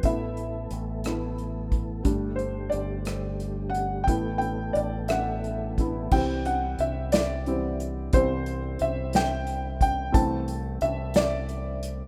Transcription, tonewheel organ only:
\new Staff \with { instrumentName = "Tonewheel organ" } { \time 6/8 \key c \lydian \tempo 4. = 59 <e a b a'>2. | <d g a g'>2. | <e b a'>2. | r2. |
r2. | r2. | }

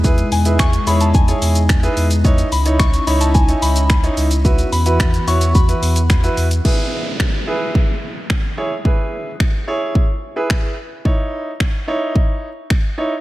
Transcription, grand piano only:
\new Staff \with { instrumentName = "Grand piano" } { \time 4/4 \key e \major \tempo 4 = 109 <e' gis' b'>8 r16 <e' gis' b'>8 r16 <e' gis' cis''>8 r16 <e' gis' cis''>8 r8 <e' gis' b'>8 r16 | <dis' e' cis''>8 r16 <dis' e' cis''>8 r16 <dis' e' cis''>8 r16 <dis' e' cis''>8 r8 <dis' e' cis''>8 r16 | <e' fis' b'>8 r16 <e' fis' b'>8 r16 <e' fis' cis''>8 r16 <e' fis' b'>8 r8 <e' fis' b'>8 r16 | <e' gis' b'>8. r8. <e' gis' b'>4 r4 <e' gis' cis''>16 r16 |
<e' gis' b'>8. r8. <e' gis' cis''>8. r8 <e' gis' b'>8. r8 | <dis' e' cis''>8. r8. <dis' e' cis''>4 r4 <dis' e' cis''>16 r16 | }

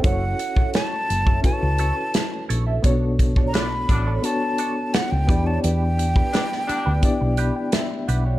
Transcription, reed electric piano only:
\new Staff \with { instrumentName = "Reed electric piano" } { \time 4/4 \key b \minor \tempo 4 = 86 << { r1 | r1 | r2 r8 b''16 g''16 e''8 fis''8 | } \\ { <cis' e' fis' a' c'' cis''>4~ <cis' e' fis' a' c'' cis''>16 r8. <cis' e' fis' a' b' cis''>4~ <cis' e' fis' a' b' cis''>16 r8. | <b cis' d' fis' a' cis''>4~ <b cis' d' fis' a' cis''>16 r8. <b d' fis' a' cis''>4~ <b d' fis' a' cis''>16 r16 <b d' e' g' d''>8~ | <b d' e' g' d''>4 r4 <b d' e' g' d''>4~ <b d' e' g' d''>16 r8. | } >> }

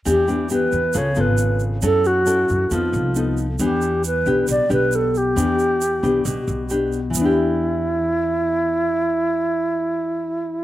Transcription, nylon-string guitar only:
\new Staff \with { instrumentName = "Nylon-string guitar" } { \time 4/4 \key e \minor \tempo 4 = 136 << { <b d' g'>8 <b d' g'>8 <b d' g'>8 r8 <b eis' a'>8 <b eis' a'>4. | <cis' e' a'>4 <cis' e' a'>4 <b ees' a'>4 <b ees' a'>8 r8 | <b d' g'>4 r8 <b d' g'>4 <b d' g'>4. | <b d' g'>4 r8 <b d' g'>4. <b d' g'>8 r8 |
<e b d' g'>1~ | <e b d' g'>1 | } \\ { e2 cis2 | fis2 f2 | e2 b,2 | e2 b,2 |
r1 | r1 | } >> }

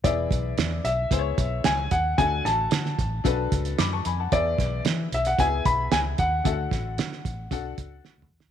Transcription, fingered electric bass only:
\new Staff \with { instrumentName = "Fingered electric bass" } { \clef bass \time 4/4 \key e \mixolydian \tempo 4 = 112 e,,8 b,,8 e,8 b,,8 cis,8 b,,8 cis,8 dis,8 | d,8 a,,8 d8 a,,8 b,,8 cis,8 fis,8 f,8 | e,8 b,,8 e8 b,,8 cis,8 b,,8 cis,8 dis,8 | d,8 a,,8 d8 a,,8 b,,8 cis,8 r16 d,16 e,16 dis,16 | }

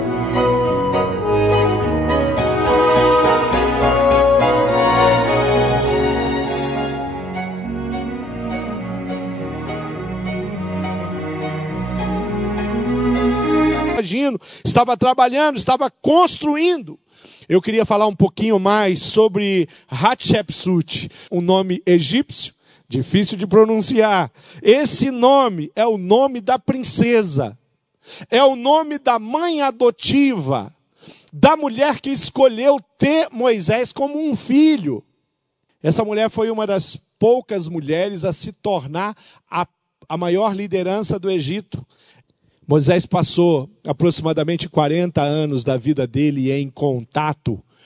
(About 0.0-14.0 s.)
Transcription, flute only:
\new Staff \with { instrumentName = "Flute" } { \time 2/4 \key gis \minor \tempo 4 = 103 fis''8 b''4 ais''8 | gis''8. fis''16 dis''4 | \key fis \major fis''8 b''4 ais''8 | gis''8 cis'''4 b''8 |
cis'''8. ais''16 gis''8. r16 | fis''4 r4 | r2 | r2 |
r2 | r2 | r2 | r2 | }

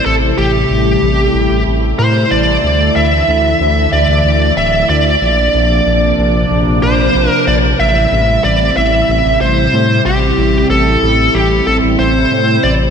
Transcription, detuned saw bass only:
\new Staff \with { instrumentName = "Detuned saw bass" } { \clef bass \time 4/4 \key a \phrygian \tempo 4 = 93 a,,8 a,,8 a,,8 a,,8 a,,16 a,,16 a,,8 a,8 a,,8 | d,8 d,8 d,8 d,8 d,16 d,16 d,8 d,,8 d,8 | bes,,8 bes,,8 bes,,8 bes,,8 bes,,16 bes,,16 bes,,8 bes,,16 r16 bes,,8 | a,,8 a,,8 a,,8 a,,8 a,,16 a,,16 a,,8 a,8 a,,8 |
a,,8 a,,8 a,,8 a,,8 a,,16 a,,16 a,,8 a,8 a,,8 | }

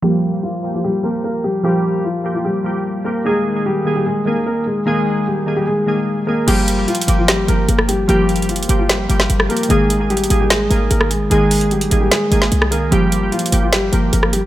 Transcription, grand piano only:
\new Staff \with { instrumentName = "Grand piano" } { \time 4/4 \key g \phrygian \tempo 4 = 149 <g g'>4 <f f'>8. <f f'>16 <g g'>8 <bes bes'>8 <bes bes'>8 <g g'>8 | <g g'>4 <f f'>8. <f f'>16 <g g'>4. <bes bes'>8 | <aes aes'>4 <g g'>8. <g g'>16 <aes aes'>8 <bes bes'>8 <bes bes'>8 <aes aes'>8 | <aes aes'>4 <g g'>8. <g g'>16 <aes aes'>4. <bes bes'>8 |
<g g'>4 <f f'>8. <f f'>16 <g g'>8 <bes bes'>8 <bes bes'>8 <g g'>8 | <g g'>4 <f f'>8. <f f'>16 <g g'>4. <bes bes'>8 | <aes aes'>4 <g g'>8. <g g'>16 <aes aes'>8 <bes bes'>8 <bes bes'>8 <aes aes'>8 | <aes aes'>4 <g g'>8. <g g'>16 <aes aes'>4. <bes bes'>8 |
<g g'>4 <f f'>8. <f f'>16 <g g'>8 <bes bes'>8 <bes bes'>8 <g g'>8 | }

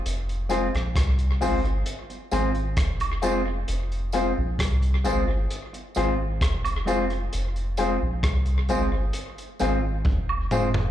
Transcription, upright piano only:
\new Staff \with { instrumentName = "Upright piano" } { \time 4/4 \key f \minor \tempo 4 = 66 r8 <f' aes' c''>16 r8. <f' aes' c''>16 <aes' c''>16 r8 <f' aes' c''>16 r8. <f' aes' c''>16 r16 | r8 <f' aes' c''>16 r8. <f' aes' c''>16 <aes' c''>16 r8 <f' aes' c''>16 r8. <f' aes' c''>16 r16 | r8 <f' aes' c''>16 r8. <f' aes' c''>16 <aes' c''>16 r8 <f' aes' c''>16 r8. <f' aes' c''>16 r16 | }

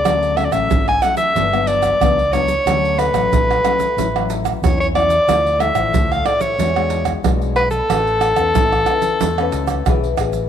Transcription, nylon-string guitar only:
\new Staff \with { instrumentName = "Nylon-string guitar" } { \time 4/4 \key a \major \tempo 4 = 92 << { <fis a cis'>8 <fis a cis'>16 <fis a cis'>8. <fis a cis'>8 <fis b d'>16 <fis b d'>8. <fis b d'>16 r16 <fis b d'>16 r16 | <fis a cis'>8 <fis a cis'>16 <fis a cis'>8. <fis a cis'>16 r16 <fis cis' e'>16 <fis cis' e'>8. <fis cis' e'>8 <fis cis' e'>16 r16 | <f a e'>8 <f a e'>16 <f a e'>8. <f a e'>8 <gis d' fis'>16 <gis d' fis'>8. <gis d' fis'>8. r16 | <cis' b'>8. <cis' b'>8. <cis' b'>8 r16 <cis' b'>8. <cis' gis' b'>16 r16 <cis' gis' b'>16 r16 | } \\ { d4 r4 g,4 r4 | d4 a,4 a,4 e4 | d4 a,4 e4 b,4 | a4 e4 a4 e4 | } >> }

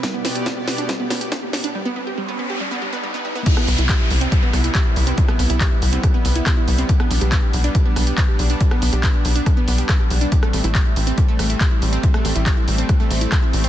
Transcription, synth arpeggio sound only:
\new Staff \with { instrumentName = "Synth arpeggio sound" } { \time 4/4 \key c \major \tempo 4 = 140 g16 b16 b16 g'16 b'16 g'16 r16 d'16 g16 b16 b16 g'16 b'16 g'16 r16 d'16 | g16 b16 b16 g'16 g16 b16 b16 g'16 g16 b16 g16 b16 g16 b16 g16 b16 | g16 b16 b16 e'16 g'16 e'16 r16 c'16 g16 b16 b16 e'16 g'16 e'16 r16 c'16 | g16 b16 b16 e'16 g'16 e'16 r16 c'16 g16 b16 b16 e'16 g'16 e'16 r16 c'16 |
g16 b16 b16 g'16 b'16 g'16 r16 d'16 g16 b16 b16 g'16 b'16 g'16 r16 d'16 | g16 b16 b16 g'16 r16 g'16 r16 d'16 g16 b16 b16 g'16 b'16 g'16 r16 d'16 | g16 a16 a16 e'16 g'16 e'16 r16 c'16 g16 a16 a16 e'16 g'16 e'16 r16 c'16 | g16 a16 a16 e'16 g'16 e'16 r16 c'16 g16 a16 a16 e'16 g'16 e'16 r16 c'16 | }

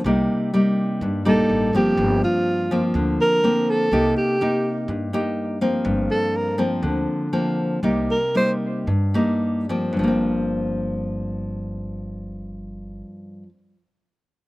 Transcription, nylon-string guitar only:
\new Staff \with { instrumentName = "Nylon-string guitar" } { \time 4/4 \key g \minor \tempo 4 = 122 << { <g bes ees'>4 <g bes ees'>4. <g bes ees'>4 <f bes c'>8~ | <f bes c'>4. <f bes c'>4. <f bes c'>4 | <bes ees' g'>4 <bes ees' g'>4. <bes ees' g'>4 <f bes c'>8~ | <f bes c'>4. <f bes c'>4. <f bes c'>4 |
<g bes ees'>8 r8 <g bes ees'>4 r8 <g bes ees'>4 <f bes c'>8~ | <f bes c'>4 r2. | r1 | } \\ { c2 g,2 | g,2 d2 | c2 g,2 | g,2 d2 |
c2 g,2 | <g, f bes c'>1~ | <g, f bes c'>1 | } >> }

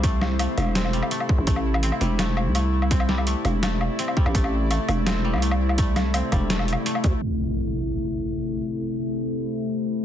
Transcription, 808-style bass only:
\new Staff \with { instrumentName = "808-style bass" } { \clef bass \time 4/4 \key a \minor \tempo 4 = 167 c,4~ c,16 r16 e,,4~ e,,16 r4 a,,16 | a,,4~ a,,16 r16 e,,4~ e,,16 c,4~ c,16~ | c,4~ c,16 r16 e,,4~ e,,16 r4 a,,16 | a,,4~ a,,16 r16 e,,4~ e,,16 c,4~ c,16~ |
c,4~ c,16 r16 e,,4~ e,,16 r8. d,16 r16 | r1 | r1 | }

